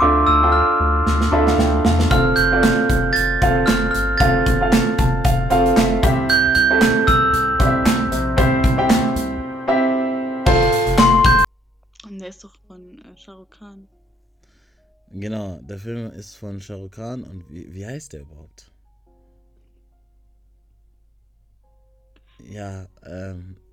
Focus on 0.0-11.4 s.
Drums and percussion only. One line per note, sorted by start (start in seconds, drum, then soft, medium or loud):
1.07 snare soft
1.21 snare soft
1.47 snare medium
1.59 snare medium
1.85 snare medium
1.99 snare medium
2.11 kick medium
2.11 closed hi-hat medium
2.37 closed hi-hat medium
2.63 snare loud
2.63 clap medium
2.63 closed hi-hat medium
2.90 kick medium
2.90 closed hi-hat medium
3.16 closed hi-hat medium
3.42 kick medium
3.42 closed hi-hat medium
3.68 snare medium
3.68 clap medium
3.68 closed hi-hat medium
3.95 closed hi-hat medium
4.20 kick loud
4.20 closed hi-hat medium
4.46 kick medium
4.46 closed hi-hat medium
4.72 snare loud
4.72 clap medium
4.72 closed hi-hat medium
4.98 kick medium
4.98 closed hi-hat medium
5.25 kick medium
5.25 closed hi-hat medium
5.50 closed hi-hat medium
5.66 closed hi-hat medium
5.77 snare medium
5.77 clap medium
5.77 closed hi-hat medium
6.03 kick loud
6.03 closed hi-hat medium
6.29 closed hi-hat medium
6.55 closed hi-hat medium
6.81 snare loud
6.81 clap medium
6.81 closed hi-hat medium
7.08 kick medium
7.08 closed hi-hat medium
7.34 closed hi-hat medium
7.60 kick medium
7.60 closed hi-hat medium
7.86 snare medium
7.86 clap medium
7.86 closed hi-hat medium
8.12 closed hi-hat medium
8.38 kick loud
8.38 closed hi-hat medium
8.64 kick medium
8.64 closed hi-hat medium
8.90 snare loud
8.90 clap medium
8.90 closed hi-hat medium
9.16 closed hi-hat medium
10.46 kick loud
10.46 crash loud
10.62 closed hi-hat soft
10.73 closed hi-hat medium
10.87 closed hi-hat soft
10.98 snare loud
10.98 clap medium
11.24 kick loud
11.24 closed hi-hat medium
11.39 closed hi-hat medium